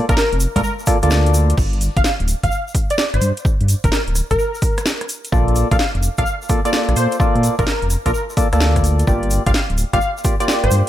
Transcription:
0.09 A#1 A#3 F4 A4 A#4 D5, kick, closed hi-hat, shaker
0.17 A#4, snare, shaker
0.33 F1, closed hi-hat
0.40 open hi-hat, shaker
0.56 A#1 A#3 F4 A4 A#4 D5, kick, closed hi-hat, high conga, shaker
0.64 A#4, shaker
0.79 shaker
0.86 A#3 F4 A4 D5, kick, cross-stick, open hi-hat, shaker
1.02 D2 A#3 F4 A4 D5, closed hi-hat, shaker
1.10 cross-stick, snare, shaker
1.26 closed hi-hat, shaker
1.34 open hi-hat, shaker
1.50 closed hi-hat, shaker
1.58 G1, kick, crash, shaker
1.73 closed hi-hat
1.81 open hi-hat, shaker
1.97 G1 F5, kick, closed hi-hat, shaker
2.04 F5, snare, shaker
2.20 D1, closed hi-hat
2.28 open hi-hat, shaker
2.43 G1 F5, kick, closed hi-hat, shaker
2.51 shaker
2.68 shaker
2.75 kick, open hi-hat, shaker
2.90 D5, closed hi-hat, shaker
2.98 D5, snare, shaker
3.14 G1 C5, cross-stick, closed hi-hat
3.22 G2, open hi-hat, shaker
3.37 closed hi-hat, shaker
3.45 kick, shaker
3.61 G2, closed hi-hat
3.68 open hi-hat, shaker
3.84 G1 A#4, kick, closed hi-hat, shaker
3.92 A#4, snare, shaker
4.07 D1, closed hi-hat
4.15 cross-stick, open hi-hat, shaker
4.31 G1 A#4, kick, closed hi-hat, shaker
4.38 A#4, shaker
4.55 shaker
4.62 kick, open hi-hat, shaker
4.78 cross-stick, closed hi-hat, shaker
4.86 snare, shaker
5.01 cross-stick, closed hi-hat
5.09 open hi-hat, shaker
5.25 closed hi-hat, shaker
5.32 A#1 A#3 F4 A4 D5, kick, shaker
5.48 closed hi-hat
5.55 open hi-hat, shaker
5.71 A#1 A#3 F4 A4 D5 F5, kick, closed hi-hat, shaker
5.79 F5, snare, shaker
5.95 F1, closed hi-hat
6.03 open hi-hat, shaker
6.18 A#1 A#3 F4 A4 D5 F5, kick, closed hi-hat, shaker
6.26 shaker
6.42 shaker
6.49 A#3 F4 A4 D5, kick, open hi-hat, shaker
6.65 A#3 F4 A4 D5, closed hi-hat, shaker
6.73 D5, snare, shaker
6.89 A#1, cross-stick, closed hi-hat
6.96 A#2 C5, open hi-hat, shaker
7.12 closed hi-hat, shaker
7.20 A#3 F4 A4 D5, kick, shaker
7.35 A#2, closed hi-hat
7.43 open hi-hat, shaker
7.59 A#1 A#3 F4 A4 A#4 D5, kick, closed hi-hat, shaker
7.67 A#4, snare, shaker
7.82 F1, closed hi-hat
7.90 cross-stick, open hi-hat, shaker
8.06 A#1 A#3 F4 A4 A#4 D5, kick, closed hi-hat, shaker
8.13 A#4, shaker
8.30 shaker
8.37 A#3 F4 A4 D5, kick, open hi-hat, shaker
8.53 D2 A#3 F4 A4 D5, cross-stick, closed hi-hat, shaker
8.60 snare, shaker
8.76 kick, cross-stick, closed hi-hat, shaker
8.84 open hi-hat, shaker
8.99 closed hi-hat, shaker
9.07 G1 A#3 F4 G4 D5, kick, shaker
9.23 closed hi-hat
9.30 open hi-hat, shaker
9.46 G1 A#3 F4 G4 D5 F5, kick, closed hi-hat, shaker
9.54 F5, snare, shaker
9.70 D1, closed hi-hat
9.78 open hi-hat, shaker
9.93 G1 A#3 F4 G4 D5 F5, kick, closed hi-hat, shaker
10.01 shaker
10.17 shaker
10.24 A#3 F4 G4 D5, kick, open hi-hat, shaker
10.40 A#3 F4 G4 D5, closed hi-hat, shaker
10.48 D5, snare, shaker
10.64 G1 C5, cross-stick, closed hi-hat
10.71 G2, open hi-hat, shaker

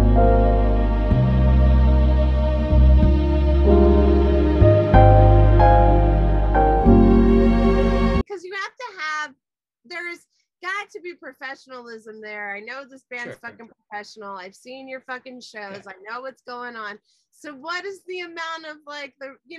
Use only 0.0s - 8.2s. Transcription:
Already playing: G#1 F#3 A#3 C4 D#4 F4 C5 D#5 G#5
0.16 A#4 C5 F5
1.11 C2
2.70 C2
3.02 C#2 D#3 F3 F4
3.64 G3 G#3 D#4
3.69 F4
4.61 G#2 D#5
4.93 G#1 C#4 F4 C5 D#5 G5
5.59 C5 F5 G#5
6.55 A#4 C#5 G5
6.83 G1 F3 G3 A#3 C#4 G4 C#5
6.88 F4
8.14 C#2

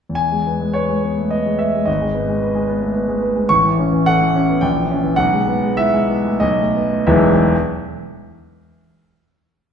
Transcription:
0.09 E2
0.15 G#5
0.32 G#3
0.46 B3
0.61 G#3
0.74 B4 C#5
0.89 G#3
1.03 B3
1.18 A3
1.30 B3 D#5
1.45 G#3
1.58 B4 E5
1.74 G#3
1.85 G#1 D#5
2.01 G#3
2.14 B3
2.29 G#3
2.42 B4
2.55 G#3
2.68 B3
2.81 A3
2.95 B3
3.08 G#3
3.22 B4
3.36 G#3
3.49 A1 C#6
3.65 E3
3.79 C#4
3.92 E3
4.06 A4 F#5
4.21 E3
4.35 C#4
4.49 B3
4.61 A#1 G5
4.76 E3
4.90 C#4
5.03 E3
5.16 B1 F#5
5.33 G#3
5.47 B3
5.64 G#3
5.77 E4 E5
5.94 G#3
6.09 B3
6.25 A3
6.40 B1 D#5
6.59 A3
6.75 B3
6.93 A3
7.07 E1 B1 E3 G#3 B3 E4 E5

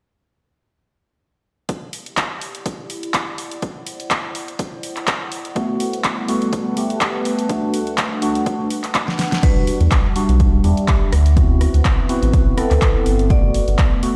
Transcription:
1.69 E4, kick, closed hi-hat
1.81 F#5
1.85 G4
1.93 open hi-hat
2.00 D5
2.06 closed hi-hat
2.17 kick, clap, closed hi-hat
2.42 open hi-hat
2.55 closed hi-hat
2.66 kick, closed hi-hat
2.90 open hi-hat
3.03 closed hi-hat
3.14 kick, clap, closed hi-hat
3.38 open hi-hat
3.51 closed hi-hat
3.61 C5, kick, closed hi-hat
3.87 open hi-hat
4.00 closed hi-hat
4.11 kick, clap, closed hi-hat
4.35 open hi-hat
4.48 closed hi-hat
4.59 kick, closed hi-hat
4.83 open hi-hat
4.97 clap, closed hi-hat
5.07 kick, clap, closed hi-hat
5.32 open hi-hat
5.45 closed hi-hat
5.55 G3 A3 B3 F#4, kick, closed hi-hat
5.69 B4
5.80 open hi-hat
5.93 closed hi-hat
6.04 kick, clap, closed hi-hat
6.19 A5
6.28 A3 B3 F#4, open hi-hat
6.42 closed hi-hat
6.53 kick, closed hi-hat
6.76 A3 B3 G4, open hi-hat
6.90 closed hi-hat
7.01 kick, clap, closed hi-hat
7.25 open hi-hat
7.39 closed hi-hat
7.49 A3 D4 F#4, kick, closed hi-hat
7.74 open hi-hat
7.87 closed hi-hat
7.98 kick, clap, closed hi-hat
8.22 A3 D4 F#4, open hi-hat
8.35 closed hi-hat
8.46 kick, closed hi-hat
8.70 open hi-hat
8.84 clap, closed hi-hat
8.95 kick, clap, closed hi-hat
9.08 snare
9.19 snare, open hi-hat
9.32 snare, closed hi-hat
9.42 G3 D4 F#4 B4, kick, closed hi-hat, crash
9.67 G3 E5, open hi-hat
9.81 E2, closed hi-hat
9.91 kick, clap, closed hi-hat
10.15 G3 D4 F#4, open hi-hat
10.29 B1, closed hi-hat
10.40 kick, closed hi-hat
10.64 E2 G3 D4 G4, open hi-hat
10.77 closed hi-hat
10.88 kick, clap, closed hi-hat
11.13 D2, cross-stick, open hi-hat
11.23 B4, closed hi-hat
11.36 B3 C4 E4 F#4, kick, closed hi-hat
11.61 cross-stick, open hi-hat
11.74 D2, closed hi-hat
11.85 kick, clap, closed hi-hat
12.09 B3 C4 E4 F#4, open hi-hat
12.23 A1, closed hi-hat
12.33 kick, closed hi-hat
12.57 B3 C4 E4 A4, cross-stick, open hi-hat
12.71 D2, clap, open hi-hat
12.82 kick, clap, closed hi-hat
13.06 G1, open hi-hat
13.19 closed hi-hat
13.29 A3 B3 F#4 D5, kick, closed hi-hat
13.38 A4
13.54 open hi-hat
13.68 G1, closed hi-hat
13.79 kick, clap, closed hi-hat
14.02 A3 B3 F#4, open hi-hat

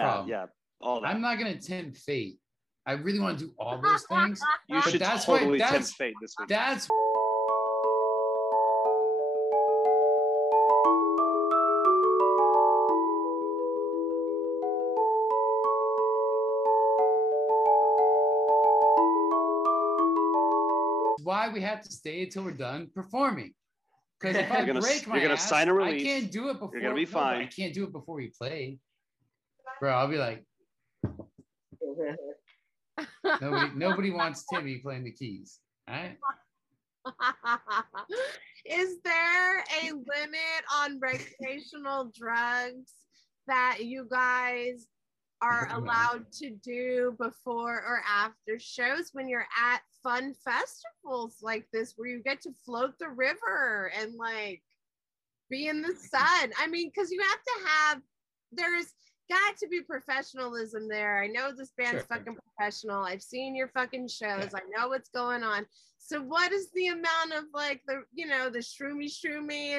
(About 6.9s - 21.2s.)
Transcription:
Already playing: A4 A5
6.98 C#5
7.15 E5 B5
7.32 C#5
7.48 E5 C#6
7.66 C#5
7.84 A4 B5
8.01 E5
8.18 C#5
8.35 E5
8.52 C#5 A5
8.68 E5
8.85 A4 F#5
9.01 A4
9.19 D5
9.35 A4
9.52 D5 G#5
9.68 A4
9.85 A4 F#5
10.02 D5
10.18 A4
10.35 D5
10.52 A4 A5
10.68 D5 B5
10.85 E4 C#6
11.01 G#4
11.18 E5 D6
11.34 G#4
11.51 E5 E6
11.68 G#4
11.85 F#4 D6
12.02 A4 C#6
12.20 D5 B5
12.37 A4 G#5
12.54 D5 A5
12.72 A4
12.89 E4 B5
13.07 G#4
13.24 B4
13.41 G#4
13.59 B4
13.76 G#4
13.93 E4
14.10 B4
14.28 G#4
14.44 B4
14.62 G#4 F#5
14.80 B4
14.97 A4 A5
15.14 A4
15.31 C#5 B5
15.47 A4
15.64 C#5 C#6
15.81 A4
15.98 A4 B5
16.15 C#5
16.32 A4
16.49 C#5
16.65 A4 A5
16.82 C#5
16.99 A4 F#5
17.15 A4
17.32 D5
17.48 A4 A5
17.66 D5 G#5
17.82 A4
17.98 A4 F#5
18.15 D5
18.32 A4
18.48 D5 A5
18.64 A4 G#5
18.81 D5 A5
18.97 E4 B5
19.14 G#4
19.31 E5 C#6
19.48 G#4
19.65 E5 D6
19.82 G#4
19.98 E4 C#6
20.16 G#4 B5
20.34 D5 A5
20.51 G#4 C#6
20.69 D5 B5
20.87 G#4
21.00 A4 C#5
21.05 A5

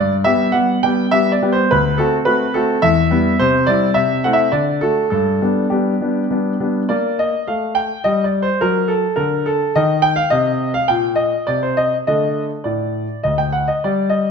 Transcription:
Already playing: G2 D5
0.24 G3 B3 G4 E5
0.52 G3 B3 G4 F#5
0.83 G3 B3 G4 G5
1.11 G3 B3 G4 E5
1.32 D5
1.42 G3 B3 G4
1.52 C5
1.71 D2 B4
1.98 A3 C4 F#4 A4
2.25 A3 C4 F#4 B4
2.54 A3 C4 F#4 A4
2.82 E2 E5
3.10 G3 B3 E4
3.39 C3 C5
3.66 G3 C4 E4 D5
3.94 C3 E5
4.24 A3 C4 E4 F#5
4.33 E5
4.52 D3 D5
4.81 A3 F#4 A4
5.10 G2 A4
5.42 G3 B3 D4
5.70 G3 B3 D4 G4
6.01 G3 B3 D4
6.31 G3 B3 D4
6.60 G3 B3 D4
6.89 A#3 D5
7.19 D#5
7.47 A3 F5
7.75 G5
8.04 G3 D#5
8.24 D5
8.42 C5
8.61 F#3 A#4
8.88 A4
9.16 D3 A#4
9.46 A4
9.75 D#3 D#5
10.02 G5
10.16 F5
10.30 C3 D#5
10.74 F5
10.88 A#2 G5
11.15 D#5
11.47 C3 D5
11.63 C5
11.77 D#5
12.07 D3 A3 A4 D#5
12.64 A2 D5
13.23 D2 D#5
13.38 G5
13.52 F#5
13.68 D#5
13.84 G3 D5
14.09 D#5

